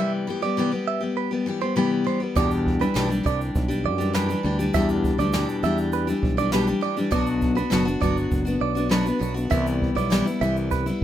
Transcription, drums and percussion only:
2.36 kick, shaker
2.51 shaker
2.66 kick
2.81 shaker
2.96 snare, shaker
3.12 shaker
3.26 kick, shaker
3.41 shaker
3.55 kick, shaker
3.71 shaker
4.00 shaker
4.14 snare, shaker
4.30 shaker
4.60 shaker
4.74 kick, shaker
4.89 shaker
5.04 kick, shaker
5.20 shaker
5.33 snare, shaker
5.49 shaker
5.64 shaker
5.78 shaker
5.92 shaker
6.08 shaker
6.23 kick
6.38 shaker
6.52 snare, shaker
6.67 shaker
6.97 shaker
7.11 kick, shaker
7.26 shaker
7.41 kick, shaker
7.57 shaker
7.71 snare, shaker
7.88 shaker
8.02 kick, shaker
8.17 shaker
8.32 kick, shaker
8.46 shaker
8.77 shaker
8.91 snare, shaker
9.06 shaker
9.22 shaker
9.37 shaker
9.52 kick, shaker
9.67 shaker
9.82 kick
9.97 shaker
10.12 snare, shaker
10.27 shaker
10.42 shaker
10.57 shaker
10.71 kick, shaker
10.87 shaker

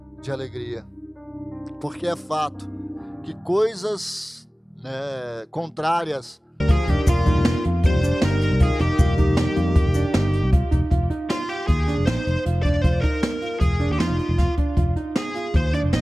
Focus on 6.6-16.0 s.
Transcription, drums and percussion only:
6.68 kick, closed hi-hat
6.87 kick, closed hi-hat
7.07 kick, closed hi-hat, shaker
7.26 kick, closed hi-hat
7.45 snare, closed hi-hat
7.64 closed hi-hat
7.83 kick, closed hi-hat, shaker
8.02 closed hi-hat, shaker
8.21 snare, closed hi-hat
8.41 closed hi-hat
8.60 kick, closed hi-hat
8.79 snare, closed hi-hat
8.98 kick, closed hi-hat, shaker
9.18 kick, closed hi-hat
9.37 snare, closed hi-hat
9.56 closed hi-hat
9.75 kick, closed hi-hat
9.94 closed hi-hat, shaker
10.14 snare, closed hi-hat
10.33 closed hi-hat
10.53 kick, closed hi-hat
10.72 kick, closed hi-hat
10.91 kick, closed hi-hat
11.10 closed hi-hat
11.30 snare, closed hi-hat
11.49 closed hi-hat
11.68 kick, closed hi-hat
11.88 snare, closed hi-hat
12.07 snare, closed hi-hat
12.27 closed hi-hat
12.46 closed hi-hat
12.65 kick, closed hi-hat
12.84 kick, closed hi-hat
13.03 kick, closed hi-hat
13.23 snare, closed hi-hat
13.42 closed hi-hat
13.61 kick, closed hi-hat
13.80 closed hi-hat
14.00 snare, closed hi-hat
14.19 closed hi-hat
14.38 kick, snare, closed hi-hat
14.58 kick, closed hi-hat
14.77 kick, closed hi-hat
14.96 closed hi-hat
15.16 snare, closed hi-hat
15.35 snare, closed hi-hat
15.54 kick, closed hi-hat
15.73 closed hi-hat
15.93 snare, closed hi-hat

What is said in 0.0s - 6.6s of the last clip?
de alegria. Porque é fato que coisas né, contrárias